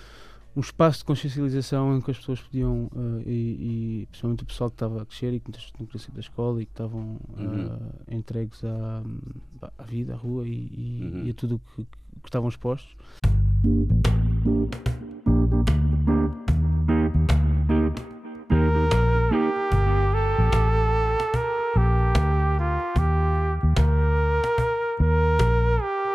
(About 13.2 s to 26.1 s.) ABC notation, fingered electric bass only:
X:1
M:4/4
L:1/16
Q:"Swing 16ths" 1/4=74
K:Gm
V:1 name="Fingered electric bass" clef=bass
G,,,3 A,,, A,,,3 z3 B,,,2 D,,3 z | E,,3 E,, D,,3 z3 E,,2 B,,,2 z2 | G,,,3 A,,, A,,,3 z3 B,,,2 D,,3 z | E,,3 E,, D,,3 z3 E,,2 B,,,2 z2 |]